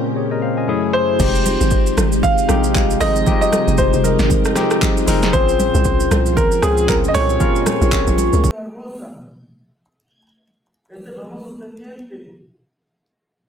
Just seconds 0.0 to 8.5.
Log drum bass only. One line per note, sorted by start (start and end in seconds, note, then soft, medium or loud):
1.20 1.57 F1 loud
1.61 1.94 G#1 medium
1.97 2.34 G#1 medium
2.49 2.97 A#1 medium
3.01 3.24 G#1 loud
3.67 3.91 F1 loud
3.93 4.17 F1 loud
4.19 4.29 G#1 medium
5.08 5.35 F1 medium
5.33 5.70 A#1 loud
5.74 6.08 C2 loud
6.11 6.48 C2 medium
6.63 7.11 C#2 loud
7.15 7.38 C2 loud
7.81 8.05 A#1 loud
8.07 8.30 A#1 medium
8.33 8.43 C#2 medium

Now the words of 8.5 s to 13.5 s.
Barbosa, este famoso teniente,